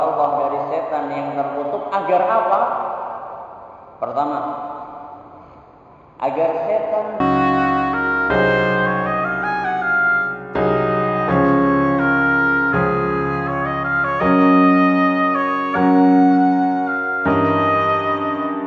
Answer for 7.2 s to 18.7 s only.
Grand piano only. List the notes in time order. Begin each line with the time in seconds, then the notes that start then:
Already playing: C#2 F#3 D#4 F#4
8.30 C2 F#3 D#4 G#4
10.55 C2 F#3 D#4 G#4
11.28 C#2 F3 C#4 G#4
12.73 C#2 F3 C#4 G#4
14.21 F#2 F#3 C#4 A#4
15.75 F#2 F#3 C#4 A#4
17.25 G2 E3 C#4 A#4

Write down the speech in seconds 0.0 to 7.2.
Allah dari setan yang terkutuk agar apa? Pertama, agar setan